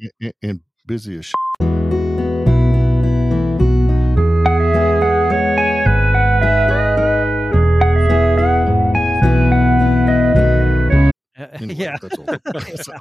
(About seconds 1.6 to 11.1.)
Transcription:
Already playing: E2 B3 F#4
1.61 E3 G#3
1.91 F#4
2.18 B3
2.46 B1 B2 E4
2.74 B3
3.03 E4
3.31 E3 A3
3.59 B1 B2 F#4
3.89 D#4
4.17 E2 G#4
4.46 F#5
4.60 E5
4.74 G#3 B3 G#4
5.01 B3 F#5
5.30 G#3 C#5
5.58 G#5
5.85 G#1 G#2 B4
6.15 F#5
6.41 D#4 G#4 E5
6.68 G#4 D#5
6.97 D#4 B4
7.52 E1 E2 G#4
7.81 F#5
7.96 E5
8.09 B3 E4 G#4
8.38 E4 F#5
8.66 G#2
8.94 A2 G#5
9.21 B1 B2 E3 A3 B3 B4
9.25 E4
9.52 F#5
9.79 A3 B3 E4
10.07 B3 D#5
10.34 B1 B2 D#3 A3 D#4 B4
10.39 F#4
10.90 C#2 C#3 G#3 E4 C#5

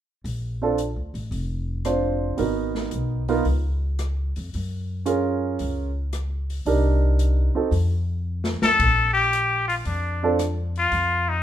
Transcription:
0.24 A#1, open hi-hat
0.62 C4 D4 F4 A4
0.78 closed hi-hat
0.96 D2
1.14 A1, open hi-hat
1.31 F1, open hi-hat
1.85 C4 D4 F4 C5, cross-stick, closed hi-hat
2.37 G#1 B3 D#4 F#4 A#4, open hi-hat
2.75 snare
2.91 B1, closed hi-hat
3.28 B3 D#4 F4 A#4, open hi-hat
3.45 C#2, open hi-hat
3.99 cross-stick, closed hi-hat
4.36 F2, open hi-hat
4.54 F#2, open hi-hat
5.06 C#4 F4 G#4 A#4, closed hi-hat
5.59 C#2, open hi-hat
6.13 cross-stick, closed hi-hat
6.50 open hi-hat
6.66 C2 D4 D#4 G4 A#4, open hi-hat
7.19 closed hi-hat
7.55 C4 D#4 F#4 A4, muted upright bass stroke
7.71 F2, open hi-hat
8.44 snare
8.62 F2 A4, snare
8.79 A#1, kick, ride
9.13 G4
9.33 closed hi-hat
9.68 F4, open hi-hat
9.85 F2 D4, open hi-hat
10.23 C4 D4 F4 A4
10.39 cross-stick, closed hi-hat
10.76 F4, open hi-hat
10.92 F2, open hi-hat
11.29 D#4

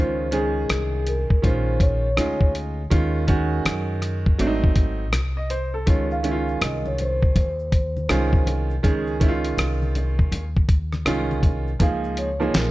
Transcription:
Already playing: C#2 D#3 G#3 C#4 F4 G#4 C5
0.31 D#3 G#3 C#4 G#4, closed hi-hat
0.69 C2, cross-stick, closed hi-hat
1.07 A#4, closed hi-hat
1.30 muted upright bass stroke, kick
1.42 A#1 D#3 G#3 C#4 F4 C5, kick, closed hi-hat
1.80 C#5, kick, closed hi-hat
2.17 D2 G#3 C#4 D#4 F4, cross-stick, closed hi-hat
2.41 kick
2.55 closed hi-hat
2.90 D#2 D#3 G#3 C#4 F4, kick, closed hi-hat
3.27 D#3 G#3 C#4 F#4, kick, closed hi-hat
3.65 F#2, cross-stick, closed hi-hat
4.02 cross-stick, closed hi-hat
4.26 kick
4.38 G#1 F#3 A3 C4 D4, closed hi-hat
4.47 D#4
4.64 kick
4.76 kick, closed hi-hat
5.13 C2, cross-stick, closed hi-hat
5.37 D#5
5.50 C5, closed hi-hat
5.74 A4
5.86 C#2 D#3 G#3 C#4 F4 C#5, kick, closed hi-hat, shaker
6.11 F5, shaker
6.23 D#3 G#3 C#4 E4, closed hi-hat, shaker
6.31 F4
6.48 shaker
6.61 C2 D#5, cross-stick, closed hi-hat, shaker
6.86 C#5, high conga, shaker
6.98 C5, closed hi-hat, low conga, shaker
7.22 kick, shaker
7.36 D#2, kick, closed hi-hat, low conga, shaker
7.59 shaker
7.72 kick, closed hi-hat, shaker
7.97 high conga, shaker
8.09 C2 D#3 G#3 C#4 F4, cross-stick, closed hi-hat, shaker
8.33 kick, shaker
8.47 closed hi-hat, high conga, low conga, shaker
8.70 shaker
8.83 C#2 D#3 G#3 C#4 G#4, kick, closed hi-hat, shaker
9.07 shaker
9.20 D#3 G#3 C#4 E4, kick, closed hi-hat, shaker
9.29 F4
9.45 closed hi-hat, shaker
9.57 C2, cross-stick, closed hi-hat, high conga, shaker
9.82 high conga, shaker
9.95 closed hi-hat, low conga, shaker
10.19 kick, shaker
10.32 D#2, closed hi-hat, low conga, shaker
10.56 kick, shaker
10.69 kick, closed hi-hat, shaker
10.93 cross-stick, high conga, shaker
11.05 C2 D#3 G#3 C#4 F4, cross-stick, closed hi-hat, shaker
11.31 high conga, shaker
11.43 kick, closed hi-hat, high conga, low conga, shaker
11.67 shaker
11.79 C#2 F3 A#3 D#4 G#4 F5, kick, closed hi-hat, shaker
12.04 shaker
12.17 C#5, closed hi-hat, shaker
12.40 F3 A#3 D#4 G#4, shaker
12.54 A#1 A#4, snare, closed hi-hat, high conga, shaker

